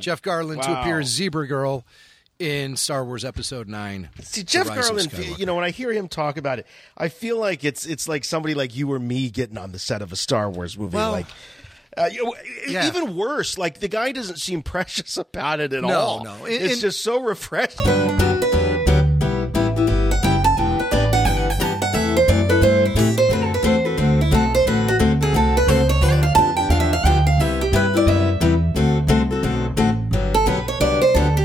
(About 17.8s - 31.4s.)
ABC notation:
X:1
M:4/4
L:1/16
Q:"Swing" 1/4=176
K:G
V:1 name="Steel-string acoustic guitar"
B2 D2 F2 B6 z4 | z8 z2 f2 g2 a2 | g2 B2 d2 f2 (3g2 f2 g2 a2 f2 | e2 c2 d2 B2 c2 E2 G2 c2 |
(3B2 A2 B2 c2 B2 c2 E2 A2 c2 | B2 F2 z2 _A2 =A2 B2 c2 ^c2 | (3B2 d2 =f2 a2 g2 (3f2 e2 f2 g2 f2 | e2 G2 B2 d2 e8 |
z16 | z2 A2 B2 ^c2 d2 =c2 A2 G2 |]
V:2 name="Steel-string acoustic guitar"
[D,F,B,DG]2 z2 [D,F,B,DG] z3 [D,F,B,DG]2 z2 [D,F,B,DG] z3 | [G,B,EG]2 z2 [G,B,EG] z [B,EG]2 [G,B,EG]2 z2 [G,B,EG] z3 | [E,B,DG]2 z2 [E,B,DG] z [B,DG]2 [E,B,DG]2 z2 [E,B,DG] z3 | [C,E,A,EA]2 z2 [C,E,A,EA] z [A,EA]2 [C,E,A,EA]2 z2 [C,E,A,EA] z3 |
[D,A,CFA]2 z2 [D,A,CFA] z [CFA]2 [D,A,CFA]2 z2 [D,A,CFA] z3 | [D,A,CFA]2 z2 [D,A,CFA] z [CFA]2 [D,A,CFA]2 z2 [D,A,CFA] z3 | [D,=F,B,DG]2 z2 [D,F,B,DG] z [B,DG]2 [D,F,B,DG]2 z2 [D,F,B,DG] z3 | [C,G,B,EG]2 z2 [C,G,B,EG] z [B,EG]2 [C,G,B,EG]2 z2 [C,G,B,EG] z3 |
[D,A,CFA]2 z2 [D,A,CFA] z [CFA]2 [D,A,CFA]2 z2 [D,A,CFA] z3 | [D,F,B,DG]2 z2 [D,F,B,DG] z3 [D,F,B,DG]2 z2 [D,F,B,DG] z3 |]
V:3 name="Upright bass" clef=bass
G,,4 F,,2 z2 E,,4 D,,4 | B,,,4 A,,,4 G,,,4 F,,,4 | E,,,2 z2 A,,,4 G,,,4 G,,4 | E,,4 F,,4 G,,4 A,,4 |
F,,4 E,,4 D,,4 B,,,4 | A,,,4 D,,4 C,,4 ^C,,4 | D,,4 =F,,4 E,,4 D,,4 | C,,4 G,,4 F,,4 E,,4 |
D,,4 C,,4 B,,,4 A,,,4 | G,,,4 B,,,4 C,,4 D,,4 |]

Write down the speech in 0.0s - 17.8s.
Jeff Garlin to appear as Zebra Girl in Star Wars Episode Nine. See, Jeff Garlin, you know, when I hear him talk about it, I feel like it's it's like somebody like you or me getting on the set of a Star Wars movie. Well, like, uh, yeah. even worse, like the guy doesn't seem precious about it at No, all. no. And- it's and just so refreshing.